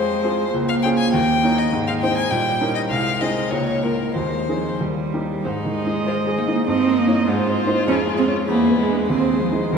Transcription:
Already playing: grand piano F2 C4 F4 G#4, cello G#3, violin C5
0.23 grand piano C4 F4 G#4
0.53 grand piano C#2, cello A#3
0.69 violin F5
0.82 grand piano C#4 F4 G#4, violin G5
0.98 violin G#5
1.13 grand piano D#2, violin G5
1.43 grand piano A#3 D#4 C#5
1.58 violin D#5
1.72 grand piano G#2, cello G#3
1.87 violin F5
2.02 grand piano C4 D#4 C5, violin G5
2.17 violin G#5
2.30 grand piano A#2, cello G3, violin G5
2.61 grand piano C#4 D#4 A#4
2.75 violin D#5
2.90 grand piano C2, cello G#3, violin F5
3.21 grand piano C4 D#4 G#4, violin D#5
3.51 grand piano C#2, cello A#3, violin C#5
3.83 grand piano A#3 F4 A#4, violin A#4
4.15 grand piano D#2, cello G#3, violin C5
4.48 cello F3, grand piano C4 D#4 G#4
4.80 grand piano D#2, cello G3
5.13 grand piano A#3 D#4 G4
5.44 grand piano G#2, cello G#3, violin D#4, viola C5
5.65 grand piano D#3
5.75 viola D#5
5.86 grand piano D#4
6.06 violin F4, grand piano C5
6.27 grand piano G#4
6.38 cello A#3, violin D#4
6.48 grand piano D#4
6.67 grand piano G2, cello C4, violin D#4, viola D#5
6.87 grand piano A#3
6.98 cello A#3
7.08 grand piano D#4 C#5
7.27 grand piano G#2, cello G#3, violin F4, viola C5
7.48 grand piano C4
7.67 grand piano D#4 C5
7.87 grand piano F2, cello C#4, viola G#4
8.07 grand piano G#3
8.18 cello C4
8.28 grand piano C#4 C#5
8.48 grand piano E2, cello A#3, violin E4, viola G#4
8.68 grand piano B3
8.79 cello G#3
8.89 grand piano D4 B4
9.10 grand piano D#2, cello C4, viola G#4, violin C5
9.31 grand piano G#3
9.41 cello F3
9.52 grand piano D#4 D#5
9.72 grand piano D#2, cello G3, viola A#4

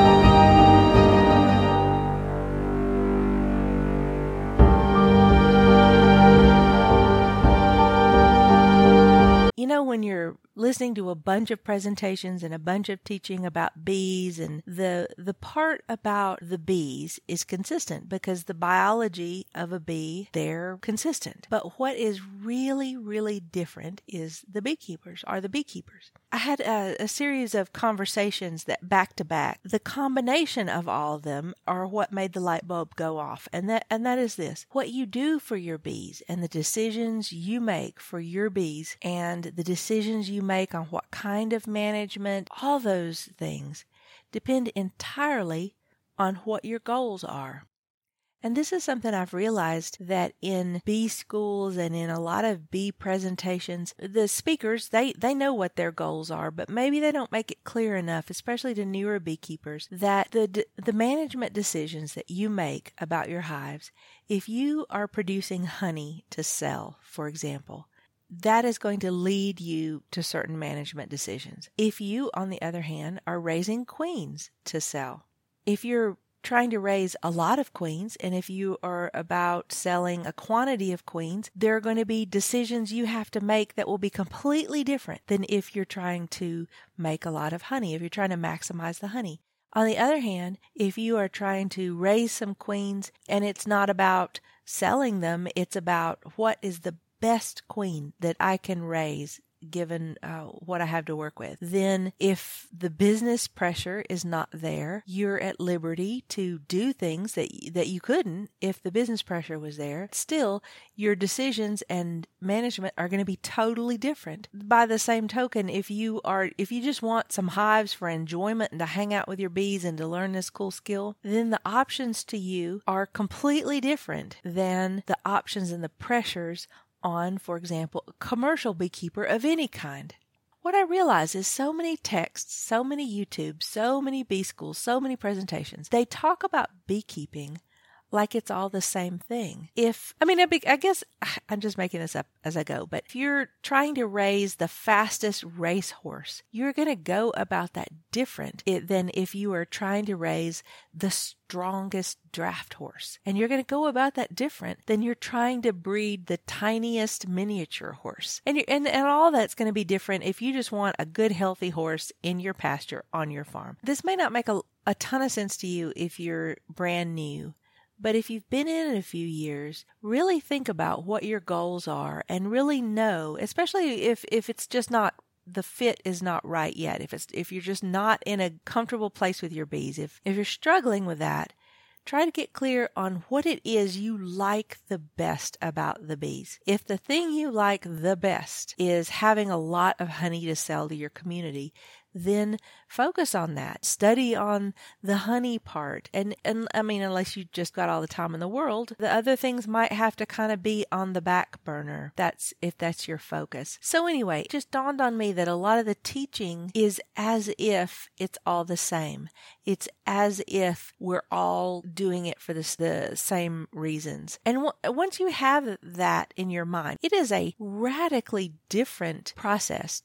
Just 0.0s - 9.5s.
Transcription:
Already playing: synth drone G1, harp G2 G3, french horn section A#3 G4, viola section G4, violin section G5 A#5
0.04 cello section G2, violin section D#5
0.22 double bass section G1, cello section G2, harp G3, french horn section A#3 G4, viola section D#4, violin section D#5, taiko
0.57 double bass section G1, cello section G2, harp G2, violin section D#5
0.94 double bass section G1, cello section G2, harp G2, violin section D#5, taiko
1.11 cello section G2, violin section D#5
1.29 double bass section G1, cello section G2, harp G3, viola section D4, violin section D#5, celesta D#6
1.48 cello section G2, violin section D#5
1.67 synth drone G1
4.59 double bass section G1, synth drone G1, cello section G2, harp G2, viola section A#4, violin section D5 G5, taiko
4.95 harp G3, celesta D6
5.30 harp G3, taiko
5.67 harp G2
6.02 harp G2
6.37 harp G2, taiko
6.72 harp G2
6.90 taiko
7.08 harp G2
7.42 double bass section G1, synth drone G1, cello section G2, harp G2, viola section A#4, violin section D5 G5, taiko
7.78 harp G3, celesta A5
8.14 harp G3, taiko
8.49 harp G2
8.84 harp G2
9.18 harp G2, taiko

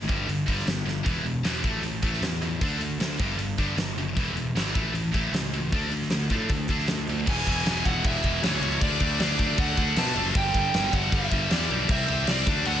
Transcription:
0.08 picked electric bass G1, distorted electric guitar G2 D3 G3, kick, open hi-hat
0.28 picked electric bass G1, distorted electric guitar G2 D3, open hi-hat
0.47 picked electric bass G1, distorted electric guitar G2 D3 G3, kick, open hi-hat
0.59 snare
0.66 picked electric bass G1, distorted electric guitar G2 D3, snare, open hi-hat
0.85 picked electric bass G1, distorted electric guitar G2 D3, snare
1.03 picked electric bass E1, distorted electric guitar E2 B2 E3, kick, open hi-hat
1.23 picked electric bass E1, distorted electric guitar E2 B2, open hi-hat
1.43 picked electric bass E1, distorted electric guitar E2 B2 E3, snare, open hi-hat
1.63 picked electric bass A1, distorted electric guitar A2 E3 A3, kick, open hi-hat
1.82 picked electric bass A1, distorted electric guitar A2 E3, open hi-hat
2.02 picked electric bass A1, distorted electric guitar A2 E3 A3, kick, open hi-hat
2.14 snare
2.21 picked electric bass E2, distorted electric guitar A2 E3, snare, open hi-hat
2.42 distorted electric guitar A2 E3, open hi-hat
2.61 picked electric bass D2, distorted electric guitar D3 A3 D4, kick, open hi-hat
2.79 picked electric bass D2, distorted electric guitar D3 A3, open hi-hat
2.99 picked electric bass D2, distorted electric guitar D3 A3, snare, open hi-hat
3.19 picked electric bass G1, distorted electric guitar G2 D3 G3, kick, open hi-hat
3.37 picked electric bass G1, distorted electric guitar G2 D3, open hi-hat
3.58 picked electric bass G1, distorted electric guitar G2 D3 G3, kick, open hi-hat
3.75 picked electric bass G1, distorted electric guitar G2 D3, snare, open hi-hat
3.95 picked electric bass F#1, distorted electric guitar G2 D3, open hi-hat
4.16 picked electric bass E1, distorted electric guitar E2 B2 E3, kick, open hi-hat
4.33 picked electric bass E1, distorted electric guitar E2 B2, open hi-hat
4.54 picked electric bass G#1, distorted electric guitar E2 B2 E3, snare, open hi-hat
4.73 picked electric bass A1, distorted electric guitar A2 E3 A3, kick, open hi-hat
4.92 picked electric bass A1, distorted electric guitar A2 E3, open hi-hat
5.13 picked electric bass A1, distorted electric guitar A2 E3 A3, kick, open hi-hat
5.31 picked electric bass C#2, distorted electric guitar A2 E3, snare, open hi-hat
5.53 distorted electric guitar A2 E3, open hi-hat
5.72 picked electric bass D2, distorted electric guitar D3 A3 D4, kick, open hi-hat
5.90 picked electric bass D2, distorted electric guitar D3 A3, open hi-hat
6.02 snare
6.10 picked electric bass D2, distorted electric guitar D3 A3, snare, open hi-hat
6.30 picked electric bass A2, distorted electric guitar D3 A3 D4, kick, open hi-hat
6.49 picked electric bass D2, distorted electric guitar D3 A3, kick, open hi-hat
6.68 picked electric bass D2, distorted electric guitar D3 A3 D4, kick, open hi-hat
6.79 snare
6.88 picked electric bass D2, distorted electric guitar D3 A3, snare, open hi-hat
7.07 picked electric bass D2, distorted electric guitar D3 A3, open hi-hat
7.27 picked electric bass E1, distorted electric guitar E2 B2 E3, lead electric guitar G#5, kick, crash
7.46 picked electric bass E1, distorted electric guitar E2 B2 E3, kick, crash
7.66 picked electric bass E1, distorted electric guitar E2 B2 E3, snare, crash
7.85 picked electric bass E1, distorted electric guitar E2 B2 E3, lead electric guitar F#5, kick, crash
8.04 picked electric bass E1, distorted electric guitar E2 B2 E3, lead electric guitar E5, kick, crash
8.23 picked electric bass E1, distorted electric guitar E2 B2 E3, kick, crash
8.42 picked electric bass D2, distorted electric guitar E2 B2 E3, lead electric guitar C#5, snare, crash
8.60 picked electric bass C#2, distorted electric guitar E2 B2 E3, crash
8.81 picked electric bass D2, distorted electric guitar D3 A3 D4, lead electric guitar D5, kick, crash
9.00 picked electric bass D2, distorted electric guitar D3 A3 D4, kick, crash
9.20 picked electric bass D2, distorted electric guitar D3 A3 D4, lead electric guitar D5, snare, crash
9.38 picked electric bass D2, distorted electric guitar D3 A3 D4, kick, crash
9.57 picked electric bass D2, distorted electric guitar D3 A3 D4, lead electric guitar F#5, kick, crash
9.77 picked electric bass D2, distorted electric guitar D3 A3 D4, kick, crash
9.96 picked electric bass B2, distorted electric guitar D3 A3 D4, lead electric guitar A5, snare, crash
10.16 picked electric bass F#1, distorted electric guitar D3 A3 D4, crash
10.35 picked electric bass G1, distorted electric guitar G2 D3 G3, lead electric guitar G5, kick, crash
10.54 picked electric bass G1, distorted electric guitar G2 D3 G3, kick, crash
10.74 picked electric bass G1, distorted electric guitar G2 D3 G3, snare, crash
10.93 picked electric bass G1, distorted electric guitar G2 D3 G3, lead electric guitar F#5, kick, crash
11.12 picked electric bass G1, distorted electric guitar G2 D3 G3, lead electric guitar E5, kick, crash
11.31 picked electric bass G1, distorted electric guitar G2 D3 G3, kick, crash
11.50 picked electric bass E2, distorted electric guitar G2 D3 G3, lead electric guitar D5, snare, crash
11.70 picked electric bass B1, distorted electric guitar G2 D3 G3, crash
11.89 picked electric bass C2, distorted electric guitar C3 G3 C4, lead electric guitar E5, kick, crash
12.08 picked electric bass C2, distorted electric guitar C3 G3 C4, crash
12.27 picked electric bass C2, distorted electric guitar C3 G3 C4, lead electric guitar D5, snare, crash
12.47 picked electric bass D2, distorted electric guitar D3 A3 D4, kick, crash
12.65 picked electric bass D2, distorted electric guitar D3 A3 D4, lead electric guitar F#5, crash

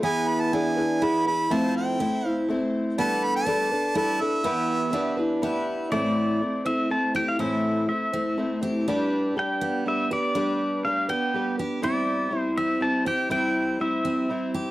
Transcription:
0.02 twelve-string acoustic guitar E3 B3 E4 G#4 B4, harmonica G#5
0.29 harmonica B5
0.41 harmonica A5
0.52 twelve-string acoustic guitar B3 E4 G#4 B4, steel-string acoustic guitar D4, harmonica G#5
0.76 twelve-string acoustic guitar E4 G#4 B4
1.01 twelve-string acoustic guitar B3 E4 G#4 B4, harmonica B5
1.26 twelve-string acoustic guitar E4 G#4 B4, harmonica B5
1.50 twelve-string acoustic guitar F3 A3 C4 E4 C5, harmonica A5
1.77 harmonica G5
1.99 twelve-string acoustic guitar A3 C4 E4 C5
2.25 twelve-string acoustic guitar C4 E4 C5, harmonica F5
2.48 twelve-string acoustic guitar A3 C4 E4 C5
2.98 twelve-string acoustic guitar G3 D4 A4 B4, steel-string acoustic guitar B3, harmonica A5
3.24 harmonica B5
3.36 harmonica A5
3.47 twelve-string acoustic guitar G3 D4 A4 B4
3.72 twelve-string acoustic guitar D4 A4 B4
3.95 twelve-string acoustic guitar G3 D4 A4 B4, steel-string acoustic guitar E4, harmonica A5
4.20 twelve-string acoustic guitar D4 A4 B4, harmonica E5
4.44 twelve-string acoustic guitar E3 B3 E4 G4 B4
4.92 twelve-string acoustic guitar B3 E4 G4 B4, steel-string acoustic guitar D4
5.17 twelve-string acoustic guitar E4 G4 B4
5.42 twelve-string acoustic guitar B3 E4 G4 B4
5.91 twelve-string acoustic guitar A2 E3 A3 C4 E4 C5, pedal steel guitar D5
6.41 twelve-string acoustic guitar A3 C4 E4 C5
6.65 twelve-string acoustic guitar A3 C4 E4 C5, pedal steel guitar E5
6.90 twelve-string acoustic guitar A3 C4 E4 C5, pedal steel guitar A5
7.14 twelve-string acoustic guitar A3 C4 E4 C5, steel-string acoustic guitar G4, pedal steel guitar G5
7.28 pedal steel guitar F5
7.39 twelve-string acoustic guitar A2 E3 A3 C4 E4 C5, pedal steel guitar E5
7.88 twelve-string acoustic guitar A3 C4 E4 C5, pedal steel guitar E5
8.12 twelve-string acoustic guitar A3 C4 E4 C5
8.38 twelve-string acoustic guitar A3 C4 E4 C5
8.62 twelve-string acoustic guitar A3 C4 E4 C5, steel-string acoustic guitar G4
8.88 twelve-string acoustic guitar G3 D4 G4 B4
9.36 twelve-string acoustic guitar G3 D4 G4 B4, pedal steel guitar G5
9.61 steel-string acoustic guitar B3
9.85 twelve-string acoustic guitar G3 D4 G4 B4, pedal steel guitar E5
10.11 twelve-string acoustic guitar D4 G4 B4, pedal steel guitar D5
10.35 twelve-string acoustic guitar G3 D4 G4 B4
10.85 twelve-string acoustic guitar G3 D4 G4 B4, pedal steel guitar F5
11.08 steel-string acoustic guitar B3, twelve-string acoustic guitar D4 G4 B4, pedal steel guitar G5
11.34 twelve-string acoustic guitar G3 D4 G4 B4
11.58 twelve-string acoustic guitar D4 G4 B4
11.82 twelve-string acoustic guitar G3 C4 E4 C5, pedal steel guitar D5
12.30 twelve-string acoustic guitar G3 C4 E4 C5
12.39 pedal steel guitar C5
12.57 steel-string acoustic guitar C4, pedal steel guitar E5
12.80 twelve-string acoustic guitar G3 C4 E4 C5, pedal steel guitar A5
13.05 twelve-string acoustic guitar C4 E4 C5, steel-string acoustic guitar G4, pedal steel guitar G5
13.29 twelve-string acoustic guitar G3 C4 E4 C5, pedal steel guitar G5
13.80 twelve-string acoustic guitar G3 C4 E4 C5, pedal steel guitar E5
14.05 steel-string acoustic guitar C4
14.29 twelve-string acoustic guitar G3 C4 E4 C5
14.54 steel-string acoustic guitar G4

